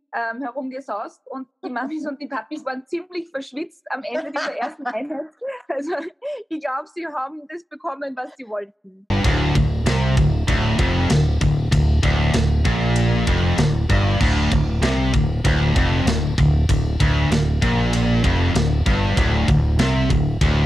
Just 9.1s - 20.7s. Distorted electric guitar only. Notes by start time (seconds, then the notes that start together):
Already playing: G2
9.24 D2
9.56 D2
9.86 C3
10.17 D2
10.48 D2
10.79 F2
11.10 D2
11.41 D2
11.72 D2
12.03 D2
12.34 D2
12.65 A#2
13.28 F2
13.59 D2
13.90 G2
14.21 D2
14.53 D2
14.83 C3
15.14 D2
15.45 D2
15.76 F2
16.07 D2
16.39 D2
16.70 D2
17.00 D2
17.31 D2
17.62 A#2
18.24 F2
18.54 D2
18.86 G2
19.17 D2
19.49 D2
19.80 C3
20.11 D2
20.41 D2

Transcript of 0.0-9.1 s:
ähm, herumgesaust und die Mamis und die Papis waren ziemlich verschwitzt am Ende dieser ersten Einheit. Also ich glaube, sie haben das bekommen, was sie wollten.